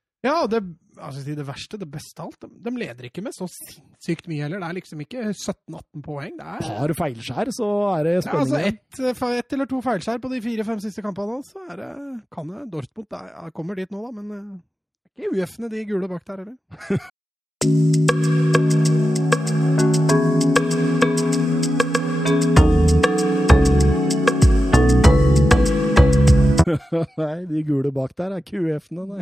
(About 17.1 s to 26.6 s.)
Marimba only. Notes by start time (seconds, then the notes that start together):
17.61 D#3 A3 C#4 F#4
18.09 A3 F#4
18.54 D#3 A3 C#4 F#4
19.78 D#3 A3 C#4 F#4
20.09 E3 B3 C#4 G#4
20.56 E3 B3 C#4 G#4
21.02 E3 B3 C#4 G#4
22.25 E3 B3 C#4 G#4
22.56 F#3 C#4 D#4 A4
23.03 F#3 C#4 D#4 A4
23.49 F#3 C#4 D#4 A4
24.73 F#3 C#4 D#4 A4
25.04 G#3 C#4 E4 B4
25.51 G#3 C#4 E4 B4
25.96 G#3 C#4 E4 B4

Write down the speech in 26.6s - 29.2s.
nei, de gule bak der er ikke UF-ene, Det nei.